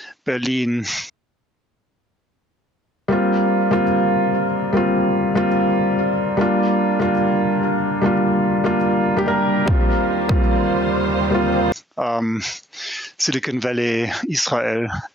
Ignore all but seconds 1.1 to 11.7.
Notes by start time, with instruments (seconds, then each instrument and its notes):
3.08 felt piano G3 A#3 C4 F4
3.71 felt piano G3 A#3 C4 F4
4.73 felt piano G3 A#3 C4
4.77 felt piano F4
5.35 felt piano G3 A#3 C4 F4
6.37 felt piano G3 A#3 D4 F4
6.99 felt piano G3 A#3 D4 F4
8.01 felt piano G3 A#3 D4
8.05 felt piano F4
8.64 felt piano G3 A#3 D4 F4
9.17 felt piano G3 A#3 D4 G4
9.26 felt piano G3 A#3 D4 A#4
9.66 string section D#2 D#3 G3 F4 C5, felt piano G3 A#3, kick
9.70 felt piano F4
10.29 felt piano G3 A#3 C4 F4, kick
11.30 felt piano G3 A#3 C4 F4